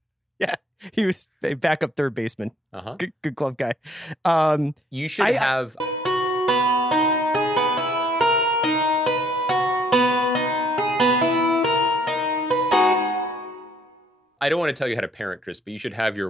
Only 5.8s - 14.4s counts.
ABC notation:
X:1
M:4/4
L:1/8
Q:1/4=140
K:B
V:1 name="Cuban tres"
z F2 B,2 D2 G | B, E2 A2 D2 B- | B F2 B,2 D2 G | B, E2 A2 D2 B |
[G,DF] z6 z |]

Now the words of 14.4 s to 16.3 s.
I don't want to tell you how to parent Chris, but you should have your